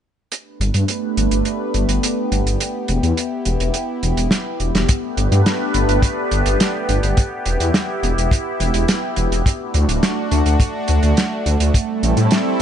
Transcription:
0.31 A3 B3 D4 G4 B4, closed hi-hat
0.60 G1, closed hi-hat
0.74 G2, closed hi-hat
0.88 closed hi-hat
1.17 G1, closed hi-hat
1.31 G1, closed hi-hat
1.45 closed hi-hat
1.74 G1, closed hi-hat
1.89 G1, closed hi-hat
2.03 closed hi-hat
2.32 G1, closed hi-hat
2.46 G1, closed hi-hat
2.60 E4, closed hi-hat
2.88 E1, closed hi-hat
3.03 E2, closed hi-hat
3.17 closed hi-hat
3.45 E1, closed hi-hat
3.60 E1, closed hi-hat
3.74 closed hi-hat
4.03 E1, closed hi-hat
4.17 E1, closed hi-hat
4.31 snare, closed hi-hat
4.60 E1, closed hi-hat
4.74 E1, snare, closed hi-hat
4.89 A3 B3 D4 G4 B4, kick, closed hi-hat
5.17 G1, closed hi-hat
5.32 G2, closed hi-hat
5.46 snare, closed hi-hat
5.74 G1, closed hi-hat
5.89 G1, closed hi-hat
6.02 kick, closed hi-hat
6.31 G1, closed hi-hat
6.46 G1, closed hi-hat
6.60 snare, closed hi-hat
6.89 G1, closed hi-hat
7.03 G1, closed hi-hat
7.17 E4, kick, closed hi-hat
7.46 E1, closed hi-hat
7.60 E2, closed hi-hat
7.74 snare, closed hi-hat
8.03 E1, closed hi-hat
8.17 E1, closed hi-hat
8.31 kick, closed hi-hat
8.60 E1, closed hi-hat
8.74 E1, closed hi-hat
8.88 snare, closed hi-hat
9.16 E1, closed hi-hat
9.32 E1, closed hi-hat
9.46 A3 D4 F#4, kick, closed hi-hat
9.74 D2, closed hi-hat
9.89 D1, closed hi-hat
10.03 snare, closed hi-hat
10.31 D2, closed hi-hat
10.46 D2, closed hi-hat
10.60 kick, closed hi-hat
10.88 D2, closed hi-hat
11.03 D2, closed hi-hat
11.17 snare, closed hi-hat
11.46 D2, closed hi-hat
11.60 D2, closed hi-hat
11.74 G3 C4 E4 A4, kick, closed hi-hat
12.03 A1, closed hi-hat
12.17 A2, closed hi-hat
12.31 snare, closed hi-hat

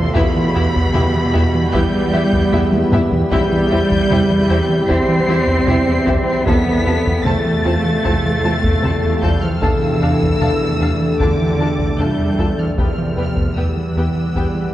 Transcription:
Already playing: C3 A3 F4 A4 F5 C6
0.14 E2 B2 G3 B3 E4 G4 E5 B5, taiko
0.37 E3
0.55 E2 B3 E4 G4 E5
0.75 E2, taiko
0.94 E2 B3 E4 G4 E5, taiko mid
1.15 E3
1.34 E2 B3 E4 G4 E5
1.55 E3
1.73 E2 G3 B3 E4 G4 E5 G6, taiko
1.94 E3
2.13 E3 B3 E4 G4 E5
2.33 E2, taiko
2.52 E2 B3 E4 G4 E5, taiko high
2.73 E2, taiko high
2.92 E2 B3 E4 G4 E5, taiko low-mid
3.11 E3, taiko low
3.31 E2 C3 G3 C4 E4 G4 E5 G6, taiko
3.52 E3
3.71 E2 C4 E4 G4 E5
3.91 E2, taiko
4.10 E2 C4 E4 G4 E5, taiko mid
4.30 E3
4.49 E2 C4 E4 G4 E5
4.69 E3
4.88 E2 C4 E4 G4 E5 C7, taiko
5.09 E3
5.28 E3 C4 E4 G4 E5
5.47 E2, taiko
5.67 E2 C4 E4 G4 E5, taiko mid
5.88 E2
6.06 E2 C4 E4 G4 E5, taiko
6.27 E3
6.46 E2 C3 A3 B3 F4 A4 F5 A5 B6, taiko
6.66 E3
6.86 E2 C3 F4 A4 A5
7.06 E2, taiko
7.25 E2 A3 C4 F4 A4 A5 A6, taiko mid
7.46 E3
7.65 E2 C4 F4 A4 A5
7.85 E3
8.04 E2 C4 F4 A4 A5, taiko
8.26 E3
8.43 E3 C4 F4 A4 A5
8.64 E2, taiko
8.83 E2 C4 F4 A4 A5, taiko mid
9.04 E2
9.22 E2 G3 C4 F4 A4 A5 G6, taiko
9.43 E3 F3 F6
9.61 E2 E3 D4 A4 D5 F5 A5 E6, taiko
9.83 E3
10.02 E2 D4 A4 F5 A5
10.22 E2, taiko
10.41 E2 D4 A4 F5 A5, taiko mid
10.61 E3
10.80 E2 D4 A4 F5 A5
11.02 E3
11.20 E2 D3 D4 F4 A4 A5 D6, taiko
11.40 E3
11.59 E3 D4 F4 A4 A5
11.79 E2, taiko
11.99 E2 G3 D4 F4 A4 A5 G6, taiko mid
12.19 E2
12.39 E2 D4 F4 A4 A5, taiko
12.58 E3 F3 F6
12.78 E2 F3 G3 B3 G4 B4 G5 F6, taiko
12.98 E3
13.17 E2 B3 G4 B4 G5
13.37 E2, taiko
13.56 E2 E3 B3 G4 B4 G5 E6
13.77 E3
13.96 E2 B3 G4 B4 G5
14.16 E3
14.35 E2 B3 G4 B4 G5, taiko
14.54 E3

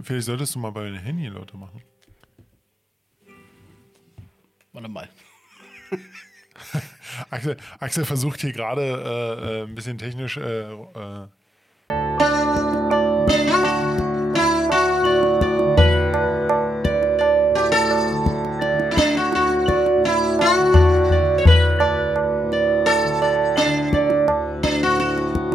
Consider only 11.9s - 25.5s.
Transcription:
Already playing: A2 D3 A4
11.92 D2
12.20 D4, tabla na
12.53 A2, tabla ke
12.73 tabla te
12.91 D5, tabla na
13.16 D3
13.28 D4, tabla ke
13.47 F#4
13.63 F#4, tabla na
13.80 D3
13.98 tabla ke
14.34 E4, tabla tin
14.40 D2
14.70 F#4, tabla na
15.02 A2, tabla te
15.06 D5
15.23 tabla te
15.41 D5, tabla ke
15.59 tabla te
15.64 D3
15.77 B4, tabla tin, tabla ge
16.14 tabla na
16.25 D3
16.49 tabla na
16.84 D5, tabla ke
16.89 D2
17.03 tabla te
17.19 D5, tabla na
17.50 A2
17.55 G4, tabla na
17.72 A4
17.91 tabla na
18.10 D3
18.26 tabla ke
18.45 tabla te
18.61 D5, tabla te
18.73 D3
18.80 tabla te
18.91 E4
18.97 D4, tabla ke
19.15 F#4, tabla te
19.32 D2 F#4, tabla te
19.50 tabla te
19.68 D5, tabla ke
19.86 tabla te
19.97 A2
20.04 E4, tabla tin
20.39 F#4, tabla na
20.57 D3
20.74 D5, tabla na, tabla ge
21.10 D5, tabla ge
21.19 D3
21.38 C#5
21.45 B4, tabla tin, tabla ge
21.80 D2 D5, tabla na
22.16 tabla na
22.43 A2
22.52 D5, tabla te
22.86 A4, tabla na
23.04 D3
23.22 D5, tabla na
23.57 D4, tabla na
23.65 D3
23.93 D5, tabla ke
24.10 tabla te
24.27 D2, tabla na
24.63 D4, tabla ke
24.83 F#4
24.87 A2
25.00 F#4, tabla te
25.18 tabla te
25.35 tabla ke
25.49 D3

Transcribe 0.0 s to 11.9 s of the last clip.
vielleicht solltest du mal bei den Handy Leute machen. Warte mal. Axel, Axel versucht hier gerade äh, äh, ein bisschen technisch. Äh, äh,